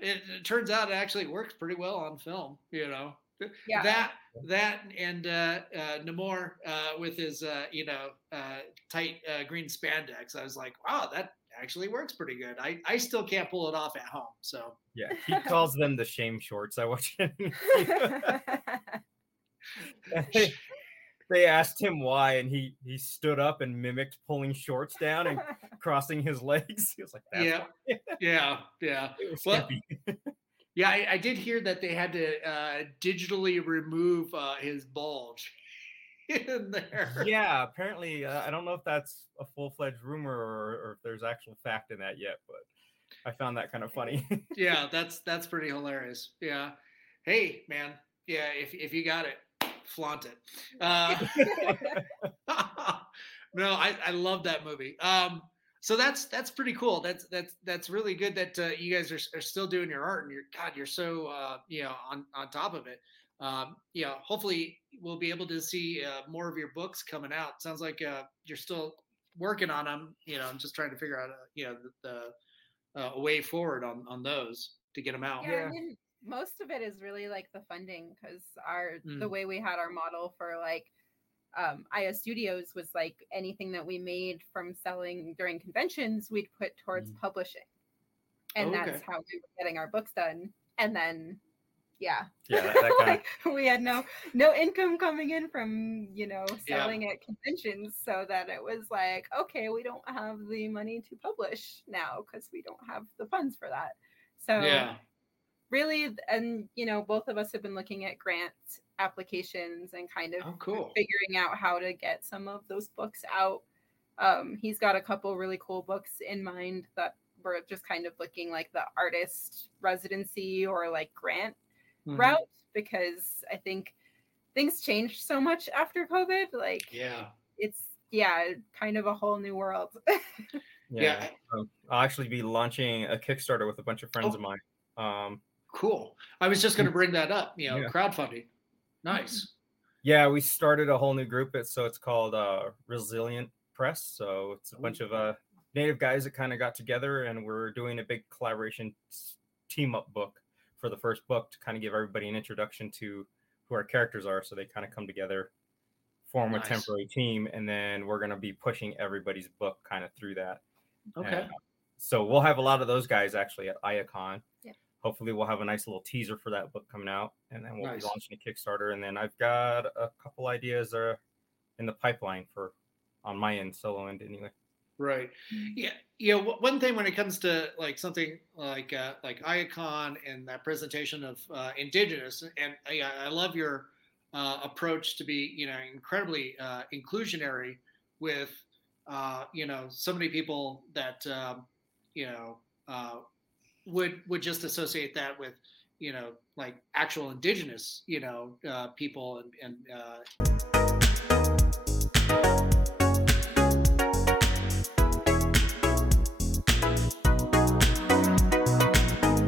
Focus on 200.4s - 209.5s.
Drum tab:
HH |xxoxxxoxxxoxxxox|xxoxxxoxxxoxxxox|xxoxxxoxxxoxxxox|xxoxxxoxxxoxxxox|
SH |xxxxxxxxxxxxxxxx|xxxxxxxxxxxxxxxx|xxxxxxxxxxxxxxxx|xxxxxxxxxxxxxxxx|
CP |----x-------x---|----x-------x---|----x-------x---|----x-------x---|
SD |----o-------o---|----o-------o---|----o-------o---|----o-------o---|
BD |o---o---o---o---|o---o---o---o---|o---o---o---o---|o---o---o---o---|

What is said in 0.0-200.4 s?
It, it turns out it actually works pretty well on film, you know. Yeah. That that and uh, uh, Namor uh, with his uh, you know uh, tight uh, green spandex. I was like, wow, that actually works pretty good. I, I still can't pull it off at home. So yeah, he calls them the shame shorts. I watched it. they, they asked him why, and he he stood up and mimicked pulling shorts down and crossing his legs. He was like, That's yeah, yeah, yeah. It Well. Yeah, I, I did hear that they had to uh, digitally remove uh, his bulge in there. yeah, apparently, uh, I don't know if that's a full fledged rumor or, or if there's actual fact in that yet, but I found that kind of funny. yeah, that's that's pretty hilarious. Yeah. Hey, man. Yeah, if if you got it, flaunt it. Uh, no, I I love that movie. Um, so that's that's pretty cool. That's that's that's really good that uh, you guys are, are still doing your art and you're God, you're so uh, you know on on top of it. Um, you know, hopefully we'll be able to see uh, more of your books coming out. Sounds like uh, you're still working on them. You know, I'm just trying to figure out uh, you know the, the uh, a way forward on on those to get them out. yeah, Yeah. I mean, most of it is really like the funding because our Mm. the way we had our model for like um IO Studios was like anything that we made from selling during conventions, we'd put towards publishing. And Mm. Okay. that's how we were getting our books done. And then yeah. yeah, that, that kind of like we had no no income coming in from you know selling at conventions so that it was like okay we don't have the money to publish now because we don't have the funds for that so Yeah. really and you know both of us have been looking at grant applications and kind of Oh, cool. figuring out how to get some of those books out um, he's got a couple really cool books in mind that we're just kind of looking like the artist residency or like grant Mhm. route because i think things changed so much after covid like Yeah. it's yeah kind of a whole new world yeah. Um, I'll actually be launching a Kickstarter with a bunch of friends Oh. of mine. Um, Cool. I was just going to bring that up. You know, Yeah. crowdfunding. Nice. yeah, we started a whole new group. It's so it's called uh, Resilient Press. So it's a bunch of uh, native guys that kind of got together, and we're doing a big collaboration team up book for the first book to kind of give everybody an introduction to who our characters are, so they kind of come together, form Nice. a temporary team, and then we're going to be pushing everybody's book kind of through that. Okay. And, uh, so we'll have a lot of those guys actually at ayA Con. Yep. Hopefully, we'll have a nice little teaser for that book coming out, and then we'll Nice. be launching a Kickstarter. And then I've got a couple ideas uh, in the pipeline for on my end, solo end anyway. Right. Yeah. You know, one thing when it comes to like something like uh, like ayA Con and that presentation of uh, indigenous, and I, I love your uh, approach to be, you know, incredibly uh, inclusionary with, uh, you know, so many people that, um, you know, uh, would would just associate that with, you know, like actual indigenous, you know, uh, people and and uh,